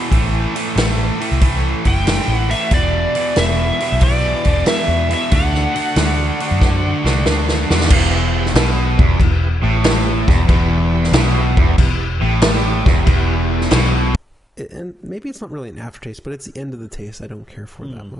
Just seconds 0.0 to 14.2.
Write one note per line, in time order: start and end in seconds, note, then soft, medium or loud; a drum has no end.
0.00 0.11 E2 medium
0.00 0.11 B2 medium
0.00 0.12 E3 medium
0.09 0.45 A1 medium
0.09 0.54 A2 medium
0.09 0.56 E3 medium
0.09 0.41 E4 loud
0.09 0.42 A4 loud
0.09 0.41 C5 loud
0.09 kick medium
0.09 open hi-hat medium
0.13 0.56 A3 loud
0.52 0.75 A2 medium
0.52 0.68 E4 medium
0.52 0.69 A4 medium
0.52 0.69 D5 medium
0.52 open hi-hat soft
0.57 0.76 E3 medium
0.57 0.76 A3 medium
0.73 1.10 A1 medium
0.73 1.19 A2 medium
0.73 1.21 E3 medium
0.73 1.06 E4 medium
0.73 1.06 A4 medium
0.73 1.06 C5 medium
0.77 1.20 A3 loud
0.77 snare loud
0.77 open hi-hat medium
1.15 1.32 E4 medium
1.15 1.33 A4 medium
1.15 1.33 B4 medium
1.20 1.40 A2 medium
1.20 1.40 E3 medium
1.20 1.41 A3 loud
1.20 open hi-hat soft
1.31 1.73 C2 medium
1.39 1.84 A2 medium
1.39 1.85 E3 medium
1.39 1.86 A3 medium
1.39 1.71 E4 loud
1.39 1.72 A4 loud
1.39 1.72 C5 loud
1.39 kick medium
1.39 open hi-hat medium
1.84 2.18 F#1 medium
1.84 2.05 A2 medium
1.84 2.06 E3 medium
1.84 2.07 A3 medium
1.84 2.00 E4 medium
1.84 1.99 A4 medium
1.84 2.00 D5 medium
1.84 kick medium
1.84 open hi-hat soft
1.88 2.35 G5 loud
2.04 2.49 A2 medium
2.04 2.50 E3 medium
2.04 2.36 E4 medium
2.04 2.36 A4 medium
2.04 2.37 C5 medium
2.04 snare loud
2.04 open hi-hat medium
2.08 2.50 A3 loud
2.28 2.53 A1 medium
2.35 2.54 F#5 loud
2.47 2.70 A2 medium
2.47 2.71 E3 medium
2.47 2.64 E4 medium
2.47 2.64 A4 medium
2.47 2.64 C5 medium
2.47 2.72 E5 medium
2.47 open hi-hat soft
2.51 2.71 A3 medium
2.69 3.05 E1 loud
2.69 3.15 E2 medium
2.69 3.16 B2 loud
2.69 3.01 E4 medium
2.69 3.02 G4 medium
2.69 3.02 B4 loud
2.69 kick loud
2.69 open hi-hat medium
2.73 3.16 E3 medium
2.73 3.40 D5 medium
3.15 3.35 E2 medium
3.15 3.36 B2 medium
3.15 3.37 E3 medium
3.15 3.30 E4 medium
3.15 3.30 G4 medium
3.15 3.30 B4 medium
3.15 open hi-hat medium
3.35 3.70 E1 medium
3.35 3.79 E2 medium
3.35 3.79 B2 medium
3.35 3.80 E3 medium
3.35 3.67 E4 medium
3.35 3.67 G4 medium
3.35 3.68 B4 medium
3.35 4.05 E5 medium
3.35 snare loud
3.35 open hi-hat medium
3.80 4.01 E2 medium
3.80 4.01 B2 medium
3.80 4.02 E3 medium
3.80 3.95 E4 medium
3.80 3.95 G4 medium
3.80 3.96 B4 medium
3.80 open hi-hat soft
3.92 4.33 B1 medium
4.01 4.45 E2 medium
4.01 4.45 B2 medium
4.01 4.46 E3 medium
4.01 4.33 E4 medium
4.01 4.33 G4 medium
4.01 4.33 B4 loud
4.01 4.68 D5 medium
4.01 kick loud
4.01 open hi-hat medium
4.44 4.61 E1 medium
4.44 4.64 E2 medium
4.44 4.66 B2 loud
4.44 4.65 E3 medium
4.44 4.60 E4 medium
4.44 4.60 G4 medium
4.44 4.60 B4 medium
4.44 kick medium
4.44 open hi-hat soft
4.65 5.09 E2 medium
4.65 5.09 B2 medium
4.65 5.09 E3 medium
4.65 4.97 E4 medium
4.65 4.97 G4 medium
4.65 4.98 B4 medium
4.65 5.13 E5 medium
4.65 snare loud
4.65 open hi-hat medium
4.88 5.13 E2 medium
5.09 5.30 E2 medium
5.09 5.30 B2 medium
5.09 5.30 E3 medium
5.09 5.25 E4 medium
5.09 5.25 G4 medium
5.09 5.26 B4 medium
5.09 open hi-hat soft
5.14 5.32 E5 medium
5.31 5.65 D2 loud
5.31 5.74 D3 medium
5.31 5.75 A3 medium
5.31 5.62 D4 medium
5.31 5.75 D4 loud
5.31 5.62 F#4 medium
5.31 5.62 A4 loud
5.31 kick loud
5.31 open hi-hat medium
5.36 7.24 F#5 medium
5.55 snare soft
5.75 5.96 D3 medium
5.75 5.97 A3 medium
5.75 5.90 D4 medium
5.75 5.97 D4 medium
5.75 5.90 F#4 medium
5.75 5.90 A4 medium
5.75 open hi-hat soft
5.96 6.30 D2 medium
5.96 6.40 D3 medium
5.96 6.40 A3 medium
5.96 6.27 D4 medium
5.96 6.41 D4 loud
5.96 6.28 F#4 medium
5.96 6.28 A4 medium
5.96 snare loud
5.96 open hi-hat medium
6.39 6.60 D3 medium
6.39 6.61 A3 medium
6.39 6.54 D4 medium
6.39 6.61 D4 medium
6.39 6.55 F#4 medium
6.39 6.55 C5 medium
6.39 open hi-hat soft
6.51 6.92 F#2 medium
6.59 7.04 D3 medium
6.59 7.04 A3 medium
6.59 6.91 D4 loud
6.59 7.04 D4 medium
6.59 6.91 F#4 medium
6.59 6.92 C5 loud
6.59 kick medium
6.59 snare medium
7.01 7.24 C2 medium
7.01 7.24 D3 medium
7.01 7.25 A3 medium
7.01 7.18 D4 medium
7.01 7.18 F#4 medium
7.01 7.19 A4 medium
7.06 7.26 D4 loud
7.06 snare medium
7.22 7.65 D2 medium
7.22 7.69 D3 medium
7.22 7.55 D4 medium
7.22 7.56 F#4 medium
7.22 7.56 B4 medium
7.22 snare medium
7.26 7.70 A3 medium
7.26 7.70 D4 medium
7.48 snare medium
7.69 7.89 E2 medium
7.69 7.90 D3 medium
7.69 7.90 A3 medium
7.69 7.84 D4 medium
7.69 7.90 D4 medium
7.69 7.84 F#4 medium
7.69 7.84 A4 medium
7.69 snare medium
7.81 snare medium
7.85 8.19 E4 loud
7.85 8.19 G4 loud
7.85 8.19 B4 loud
7.90 8.52 E1 loud
7.90 8.55 E2 loud
7.90 kick loud
7.90 crash loud
7.90 crash medium
8.33 8.48 E4 loud
8.33 8.49 G4 loud
8.33 8.50 B4 loud
8.46 snare soft
8.54 8.95 B1 medium
8.54 8.98 B2 loud
8.54 8.86 E4 medium
8.54 8.86 G4 medium
8.54 8.87 B4 medium
8.54 snare loud
8.54 crash medium
8.95 9.12 E4 medium
8.95 9.12 G4 medium
8.95 9.13 B4 medium
8.99 9.19 E1 medium
8.99 9.20 E2 loud
8.99 kick loud
9.16 9.60 E1 medium
9.16 9.48 E4 loud
9.16 9.48 G4 medium
9.16 9.49 B4 loud
9.20 9.55 E2 medium
9.20 kick medium
9.20 crash medium
9.61 10.23 A1 medium
9.61 10.27 A2 loud
9.61 9.77 E4 medium
9.61 9.78 G4 medium
9.61 9.79 B4 loud
9.81 10.13 E4 loud
9.81 10.14 G4 loud
9.81 10.14 B4 loud
9.81 snare loud
9.81 crash medium
10.27 10.47 E1 loud
10.27 10.46 E2 loud
10.27 10.42 E4 medium
10.27 10.43 G4 medium
10.27 10.43 D5 loud
10.27 kick loud
10.27 snare soft
10.46 11.09 E1 loud
10.46 11.12 E2 loud
10.46 10.78 E4 loud
10.46 10.79 G4 loud
10.46 10.79 B4 loud
10.46 kick medium
10.46 crash medium
10.93 11.07 E4 loud
10.93 11.08 G4 loud
10.93 11.08 B4 loud
11.04 snare soft
11.12 11.53 B1 medium
11.12 11.55 B2 loud
11.12 11.45 E4 medium
11.12 11.44 G4 medium
11.12 11.45 B4 loud
11.12 snare loud
11.12 crash medium
11.57 11.76 E1 medium
11.57 11.77 E2 loud
11.57 11.71 E4 medium
11.57 11.72 G4 medium
11.57 11.72 B4 loud
11.57 kick loud
11.78 12.19 E1 medium
11.78 12.13 E2 medium
11.78 12.09 E4 medium
11.78 12.09 G4 medium
11.78 12.09 B4 loud
11.78 kick medium
11.78 crash medium
12.20 12.82 A1 medium
12.20 12.84 A2 loud
12.20 12.35 E4 medium
12.20 12.36 G4 medium
12.20 12.36 A4 loud
12.42 12.73 E4 loud
12.42 12.73 G4 loud
12.42 12.73 D5 loud
12.42 snare loud
12.42 crash medium
12.85 13.05 E1 loud
12.85 13.04 E2 loud
12.85 13.00 E4 medium
12.85 13.01 G4 medium
12.85 13.01 B4 loud
12.85 kick loud
12.85 snare soft
13.03 13.67 E1 loud
13.03 13.70 E2 loud
13.03 13.35 E4 loud
13.03 13.35 G4 loud
13.03 13.36 B4 loud
13.03 kick medium
13.03 crash medium
13.50 13.64 E4 loud
13.50 13.65 G4 loud
13.50 13.65 A4 loud
13.61 snare soft
13.70 14.12 B1 loud
13.70 14.13 B2 loud
13.70 14.02 E4 medium
13.70 14.02 G4 medium
13.70 14.03 B4 loud
13.70 snare loud
13.70 crash medium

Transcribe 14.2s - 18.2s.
and maybe it's not really an aftertaste, but it's the end of the taste. I don't care for that Mm.